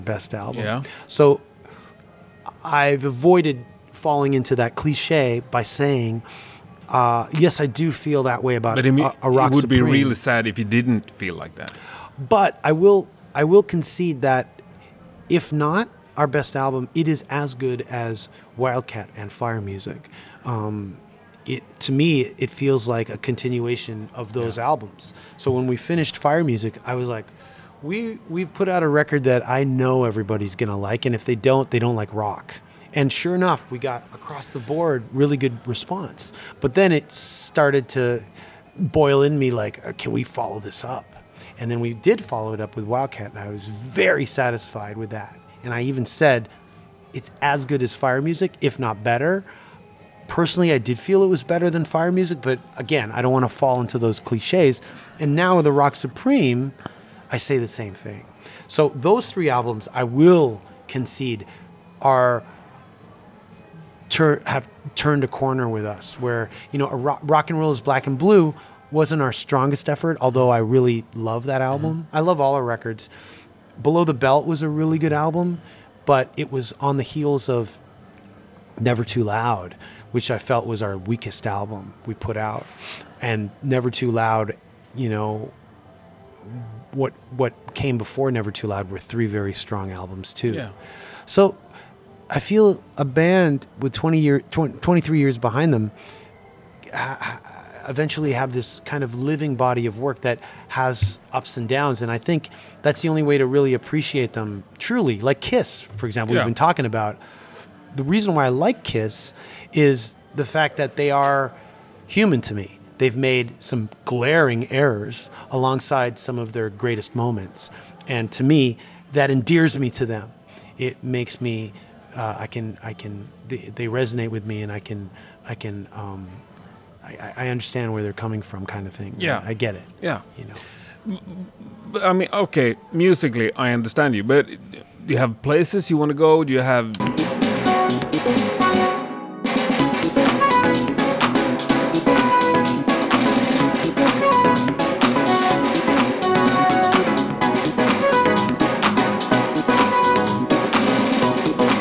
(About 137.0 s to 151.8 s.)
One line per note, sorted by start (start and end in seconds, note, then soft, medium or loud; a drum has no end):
137.00 139.75 D#3 medium
137.00 139.75 F#3 medium
137.00 139.75 G#3 medium
137.00 139.75 B3 medium
137.00 139.76 G#4 medium
137.07 137.11 B2 loud
137.07 kick medium
137.07 tambourine soft
137.17 137.26 B1 medium
137.17 137.23 D#3 medium
137.17 snare soft
137.17 closed hi-hat medium
137.17 tambourine medium
137.17 low conga medium
137.30 tambourine soft
137.30 high conga medium
137.41 137.53 G#2 medium
137.41 snare loud
137.41 closed hi-hat medium
137.41 tambourine soft
137.54 137.61 B1 loud
137.54 snare soft
137.54 tambourine soft
137.65 137.74 G#2 medium
137.65 137.73 F#4 medium
137.65 snare loud
137.65 closed hi-hat medium
137.65 tambourine medium
137.78 137.85 F#4 medium
137.78 tambourine soft
137.89 137.97 B1 loud
137.89 137.98 B2 loud
137.89 closed hi-hat medium
137.89 tambourine soft
138.02 kick medium
138.02 tambourine soft
138.02 high conga medium
138.12 138.18 D#3 medium
138.12 snare soft
138.12 closed hi-hat medium
138.12 tambourine medium
138.26 138.33 B1 loud
138.26 138.35 B3 loud
138.26 snare soft
138.26 tambourine soft
138.36 138.49 G#2 medium
138.36 snare loud
138.36 closed hi-hat medium
138.36 tambourine soft
138.50 tambourine soft
138.60 138.76 F#1 loud
138.60 138.84 F#4 medium
138.60 snare loud
138.60 closed hi-hat medium
138.60 tambourine medium
138.60 high conga medium
138.73 138.84 G#2 loud
138.73 snare loud
138.73 closed hi-hat medium
138.73 tambourine soft
139.44 snare soft
139.56 snare medium
139.69 snare medium
139.79 139.88 C#2 loud
139.79 139.88 C#3 loud
139.79 147.37 C#3 medium
139.79 147.38 E3 medium
139.79 151.80 G#3 medium
139.79 151.80 B3 medium
139.79 139.94 C#4 medium
139.79 139.94 E4 medium
139.79 143.57 E4 medium
139.79 139.94 G#4 medium
139.79 139.94 B4 loud
139.79 kick loud
139.79 closed hi-hat medium
139.79 tambourine soft
139.92 snare medium
139.92 tambourine soft
139.92 high conga medium
140.03 140.08 E3 medium
140.03 kick medium
140.03 closed hi-hat medium
140.03 tambourine medium
140.03 high bongo medium
140.16 140.23 C#2 loud
140.16 140.26 C#4 loud
140.16 140.29 C#4 medium
140.16 140.29 E4 medium
140.16 140.29 G#4 medium
140.16 140.29 B4 medium
140.16 snare medium
140.16 tambourine soft
140.27 140.39 B2 medium
140.27 snare loud
140.27 clap loud
140.27 closed hi-hat medium
140.27 tambourine soft
140.40 140.49 C#5 medium
140.40 tambourine soft
140.50 140.67 G#1 loud
140.50 140.59 B4 medium
140.50 closed hi-hat medium
140.50 tambourine medium
140.50 high bongo medium
140.50 high conga medium
140.63 140.86 B2 loud
140.63 140.77 C#4 loud
140.63 140.77 E4 medium
140.63 140.77 G#4 medium
140.63 140.70 B4 medium
140.63 140.77 B4 loud
140.63 kick loud
140.63 tambourine soft
140.63 low conga medium
140.74 140.83 C#2 loud
140.74 closed hi-hat medium
140.74 tambourine soft
140.88 140.92 C#3 loud
140.88 kick loud
140.88 tambourine soft
140.88 high bongo medium
140.98 141.07 C#2 medium
140.98 141.04 E3 medium
140.98 141.13 C#4 medium
140.98 141.13 E4 medium
140.98 141.13 G#4 medium
140.98 141.13 C#5 medium
140.98 snare loud
140.98 closed hi-hat medium
140.98 tambourine medium
141.11 tambourine soft
141.11 high conga medium
141.22 141.34 B2 medium
141.22 clap loud
141.22 closed hi-hat medium
141.22 tambourine soft
141.35 141.42 C#2 medium
141.35 141.67 C#4 medium
141.35 141.67 E4 medium
141.35 141.67 G#4 medium
141.35 141.67 B4 medium
141.35 snare loud
141.35 closed hi-hat medium
141.35 tambourine soft
141.35 high bongo medium
141.46 141.55 B2 medium
141.46 tambourine medium
141.59 closed hi-hat medium
141.59 tambourine soft
141.69 141.78 C#2 loud
141.69 141.79 C#3 loud
141.69 141.85 C#4 medium
141.69 141.85 E4 medium
141.69 141.85 G#4 medium
141.69 141.85 B4 loud
141.69 snare loud
141.69 closed hi-hat medium
141.69 tambourine soft
141.69 high bongo soft
141.83 tambourine soft
141.83 high conga medium
141.93 141.99 E3 medium
141.93 closed hi-hat medium
141.93 tambourine medium
142.06 142.14 C#2 loud
142.06 142.16 C#4 loud
142.06 142.20 C#4 medium
142.06 142.20 E4 medium
142.06 142.20 G#4 medium
142.06 142.21 B4 medium
142.06 142.20 B4 medium
142.06 snare medium
142.06 tambourine soft
142.17 142.30 B2 medium
142.17 snare loud
142.17 clap loud
142.17 closed hi-hat medium
142.17 tambourine soft
142.17 high bongo medium
142.30 142.37 B4 medium
142.30 tambourine soft
142.41 142.57 G#1 loud
142.41 142.50 B4 medium
142.41 closed hi-hat medium
142.41 tambourine medium
142.41 high conga medium
142.54 142.77 B2 loud
142.54 142.67 C#4 loud
142.54 142.67 E4 medium
142.54 142.67 G#4 medium
142.54 142.67 B4 loud
142.54 kick medium
142.54 tambourine soft
142.54 high bongo soft
142.54 low conga medium
142.65 142.73 C#2 loud
142.65 closed hi-hat medium
142.65 tambourine soft
142.78 142.82 C#3 loud
142.78 tambourine soft
142.88 142.97 C#2 medium
142.88 142.94 E3 medium
142.88 143.04 C#4 medium
142.88 143.04 E4 medium
142.88 143.04 G#4 medium
142.88 143.04 C#5 medium
142.88 snare loud
142.88 closed hi-hat medium
142.88 tambourine medium
143.01 closed hi-hat soft
143.01 tambourine soft
143.01 high bongo medium
143.01 high conga loud
143.12 143.25 B2 medium
143.12 snare medium
143.12 clap loud
143.12 closed hi-hat medium
143.12 tambourine soft
143.19 snare medium
143.19 closed hi-hat medium
143.25 143.32 C#2 medium
143.25 143.58 C#4 medium
143.25 143.58 E4 medium
143.25 143.58 G#4 medium
143.25 143.57 B4 medium
143.25 snare medium
143.25 closed hi-hat medium
143.25 tambourine soft
143.30 snare medium
143.30 closed hi-hat medium
143.36 143.45 B2 medium
143.36 snare loud
143.36 closed hi-hat medium
143.36 tambourine medium
143.36 high bongo medium
143.43 snare medium
143.43 closed hi-hat medium
143.49 snare medium
143.49 closed hi-hat medium
143.49 tambourine soft
143.55 snare medium
143.55 closed hi-hat medium
143.60 143.69 C#2 loud
143.60 143.69 C#3 loud
143.60 143.75 C#4 medium
143.60 143.75 E4 medium
143.60 151.80 F#4 medium
143.60 143.75 G#4 medium
143.60 143.75 B4 loud
143.60 kick loud
143.60 closed hi-hat medium
143.60 tambourine soft
143.73 snare medium
143.73 tambourine soft
143.73 high conga medium
143.83 143.89 E3 medium
143.83 kick loud
143.83 closed hi-hat medium
143.83 tambourine medium
143.83 high bongo medium
143.97 144.04 C#2 loud
143.97 144.10 C#4 medium
143.97 144.07 C#4 loud
143.97 144.10 E4 medium
143.97 144.10 G#4 medium
143.97 144.10 B4 medium
143.97 snare soft
143.97 tambourine soft
144.07 144.20 B2 medium
144.07 snare loud
144.07 clap loud
144.07 closed hi-hat medium
144.07 tambourine soft
144.20 144.29 C#5 medium
144.20 tambourine soft
144.20 high bongo soft
144.31 144.48 G#1 loud
144.31 144.40 B4 medium
144.31 closed hi-hat medium
144.31 tambourine medium
144.31 high conga medium
144.44 144.67 B2 loud
144.44 144.58 C#4 loud
144.44 144.58 E4 medium
144.44 144.58 G#4 medium
144.44 144.58 B4 loud
144.44 144.51 B4 medium
144.44 kick loud
144.44 tambourine soft
144.44 low conga medium
144.55 144.64 C#2 loud
144.55 closed hi-hat medium
144.55 tambourine soft
144.68 144.73 C#3 loud
144.68 kick loud
144.68 tambourine soft
144.68 high bongo medium
144.79 144.87 C#2 medium
144.79 144.84 E3 medium
144.79 144.94 C#4 medium
144.79 144.94 E4 medium
144.79 144.94 G#4 medium
144.79 144.94 C#5 medium
144.79 snare soft
144.79 closed hi-hat medium
144.79 tambourine medium
144.92 tambourine soft
144.92 high conga loud
145.02 145.15 B2 medium
145.02 snare loud
145.02 clap loud
145.02 closed hi-hat medium
145.02 tambourine soft
145.02 high bongo soft
145.16 145.23 C#2 medium
145.16 145.48 C#4 medium
145.16 145.48 E4 medium
145.16 145.48 G#4 medium
145.16 145.48 B4 medium
145.16 snare soft
145.16 tambourine soft
145.26 145.36 B2 medium
145.26 145.35 F#4 medium
145.26 open hi-hat medium
145.26 tambourine medium
145.39 145.47 F#4 medium
145.39 snare soft
145.39 tambourine soft
145.50 145.59 C#2 loud
145.50 145.59 C#3 loud
145.50 145.66 C#4 medium
145.50 145.66 E4 medium
145.50 145.66 G#4 medium
145.50 145.66 B4 loud
145.50 kick loud
145.50 closed hi-hat medium
145.50 tambourine soft
145.50 high bongo medium
145.63 snare soft
145.63 tambourine soft
145.63 high conga medium
145.74 145.80 E3 medium
145.74 snare soft
145.74 closed hi-hat medium
145.74 tambourine medium
145.87 145.94 C#2 loud
145.87 145.97 C#4 loud
145.87 146.01 C#4 medium
145.87 146.01 E4 medium
145.87 146.01 G#4 medium
145.87 146.01 B4 medium
145.87 snare medium
145.87 tambourine soft
145.87 high bongo medium
145.98 146.11 B2 medium
145.98 snare loud
145.98 clap loud
145.98 closed hi-hat medium
145.98 tambourine soft
146.11 tambourine soft
146.22 146.38 G#1 loud
146.22 146.89 F#4 loud
146.22 closed hi-hat medium
146.22 tambourine medium
146.22 high conga medium
146.35 146.58 B2 loud
146.35 146.48 C#4 loud
146.35 146.48 E4 medium
146.35 146.48 G#4 medium
146.35 146.48 B4 loud
146.35 kick medium
146.35 tambourine soft
146.35 high bongo medium
146.35 low conga medium
146.45 146.54 C#2 loud
146.45 snare loud
146.45 closed hi-hat medium
146.45 tambourine soft
146.59 146.63 C#3 loud
146.59 tambourine soft
146.70 146.99 G#1 medium
146.70 146.79 B2 medium
146.70 146.85 C#4 medium
146.70 146.85 E4 medium
146.70 146.85 G#4 medium
146.70 146.85 C#5 medium
146.70 kick medium
146.70 closed hi-hat medium
146.70 tambourine medium
146.70 high bongo soft
146.82 closed hi-hat soft
146.82 tambourine soft
146.82 high conga medium
146.93 147.02 F#3 medium
146.93 snare loud
146.93 clap loud
146.93 closed hi-hat medium
146.93 tambourine soft
147.06 147.35 C#2 loud
147.06 147.38 C#4 medium
147.06 147.39 E4 medium
147.06 147.38 G#4 medium
147.06 147.38 B4 medium
147.06 tambourine soft
147.17 147.26 C#3 medium
147.17 closed hi-hat medium
147.17 tambourine medium
147.17 high bongo medium
147.30 kick medium
147.30 tambourine soft
147.41 147.50 B1 loud
147.41 147.50 B2 loud
147.41 151.80 D#3 medium
147.41 151.80 F#3 medium
147.41 147.56 D#4 medium
147.41 147.56 F#4 medium
147.41 147.56 G#4 medium
147.41 147.56 B4 loud
147.41 kick loud
147.41 closed hi-hat medium
147.41 tambourine soft
147.54 snare medium
147.54 tambourine soft
147.54 high conga loud
147.64 147.70 D#3 medium
147.64 kick medium
147.64 closed hi-hat medium
147.64 tambourine medium
147.64 high bongo soft
147.78 147.85 B1 loud
147.78 147.88 B3 loud
147.78 147.91 D#4 medium
147.78 147.91 F#4 medium
147.78 147.91 G#4 medium
147.78 147.91 B4 medium
147.78 snare medium
147.78 tambourine soft
147.89 148.01 G#2 medium
147.89 snare loud
147.89 clap loud
147.89 closed hi-hat medium
147.89 tambourine soft
148.01 148.10 C#5 medium
148.01 tambourine soft
148.12 148.29 F#1 loud
148.12 148.21 B4 medium
148.12 closed hi-hat medium
148.12 tambourine medium
148.12 high bongo medium
148.12 high conga medium
148.25 148.48 G#2 loud
148.25 148.39 D#4 loud
148.25 148.39 F#4 medium
148.25 148.39 G#4 loud
148.25 148.32 B4 medium
148.25 148.39 B4 loud
148.25 kick loud
148.25 tambourine soft
148.25 low conga medium
148.36 148.45 B1 loud
148.36 closed hi-hat medium
148.36 tambourine soft
148.49 148.54 B2 loud
148.49 kick medium
148.49 tambourine soft
148.49 high bongo medium
148.60 148.68 B1 medium
148.60 148.65 D#3 medium
148.60 148.75 D#4 medium
148.60 148.75 F#4 medium
148.60 148.75 G#4 medium
148.60 148.75 C#5 medium
148.60 snare loud
148.60 closed hi-hat medium
148.60 tambourine medium
148.73 tambourine soft
148.73 high conga medium
148.84 148.96 G#2 medium
148.84 clap loud
148.84 closed hi-hat medium
148.84 tambourine soft
148.97 149.04 B1 medium
148.97 149.29 D#4 medium
148.97 149.29 F#4 medium
148.97 149.29 G#4 medium
148.97 149.29 B4 medium
148.97 snare loud
148.97 closed hi-hat medium
148.97 tambourine soft
148.97 high bongo medium
149.08 149.17 G#2 medium
149.08 tambourine medium
149.21 closed hi-hat medium
149.21 tambourine soft
149.31 149.40 B1 loud
149.31 149.40 B2 loud
149.31 149.47 D#4 loud
149.31 149.47 F#4 medium
149.31 149.47 G#4 medium
149.31 149.47 B4 loud
149.31 snare loud
149.31 closed hi-hat medium
149.31 tambourine soft
149.31 high bongo soft
149.44 tambourine soft
149.44 high conga medium
149.55 149.61 D#3 medium
149.55 closed hi-hat medium
149.55 tambourine medium
149.68 149.75 B1 loud
149.68 149.78 B3 loud
149.68 149.82 D#4 medium
149.68 149.82 F#4 medium
149.68 149.82 G#4 medium
149.68 149.83 B4 medium
149.68 149.82 B4 medium
149.68 snare medium
149.68 tambourine soft
149.79 149.92 G#2 medium
149.79 snare loud
149.79 clap loud
149.79 closed hi-hat medium
149.79 tambourine soft
149.79 high bongo medium
149.92 149.99 B4 medium
149.92 tambourine soft
150.02 150.19 F#1 loud
150.02 150.11 B4 medium
150.02 closed hi-hat medium
150.02 tambourine medium
150.02 high conga medium
150.15 150.39 G#2 loud
150.15 150.29 D#4 loud
150.15 150.29 F#4 medium
150.15 150.29 G#4 medium
150.15 150.29 B4 loud
150.15 kick medium
150.15 tambourine soft
150.15 high bongo soft
150.15 low conga medium
150.27 150.35 B1 loud
150.27 closed hi-hat medium
150.27 tambourine soft
150.40 150.44 B2 loud
150.40 tambourine soft
150.50 150.59 B1 medium
150.50 150.56 D#3 medium
150.50 150.66 D#4 medium
150.50 150.66 F#4 medium
150.50 150.66 G#4 medium
150.50 150.66 C#5 medium
150.50 snare loud
150.50 closed hi-hat medium
150.50 tambourine medium
150.64 closed hi-hat soft
150.64 tambourine soft
150.64 high bongo medium
150.64 high conga medium
150.74 150.87 G#2 medium
150.74 snare loud
150.74 clap loud
150.74 closed hi-hat medium
150.74 tambourine soft
150.81 snare medium
150.81 closed hi-hat medium
150.87 150.94 B1 medium
150.87 151.20 D#4 medium
150.87 151.19 F#4 medium
150.87 151.20 G#4 medium
150.87 151.19 B4 medium
150.87 snare medium
150.87 closed hi-hat medium
150.87 tambourine soft
150.93 snare medium
150.93 closed hi-hat medium
150.98 151.07 G#2 medium
150.98 snare medium
150.98 closed hi-hat medium
150.98 tambourine medium
150.98 high bongo soft
151.05 snare medium
151.05 closed hi-hat medium
151.11 snare loud
151.11 closed hi-hat medium
151.11 tambourine soft
151.17 snare medium
151.17 closed hi-hat medium
151.22 151.31 B1 loud
151.22 151.31 B2 loud
151.22 151.37 D#4 medium
151.22 151.37 F#4 medium
151.22 151.37 G#4 medium
151.22 151.37 B4 loud
151.22 kick loud
151.22 closed hi-hat medium
151.22 tambourine soft
151.35 snare soft
151.35 tambourine soft
151.35 high conga medium
151.45 151.51 D#3 medium
151.45 kick loud
151.45 closed hi-hat medium
151.45 tambourine medium
151.45 high bongo medium
151.59 151.66 B1 loud
151.59 151.69 B3 loud
151.59 151.72 D#4 medium
151.59 151.72 F#4 medium
151.59 151.72 G#4 medium
151.59 151.72 B4 medium
151.59 snare medium
151.59 tambourine soft
151.70 151.80 G#2 medium
151.70 snare loud
151.70 clap loud
151.70 closed hi-hat medium
151.70 tambourine soft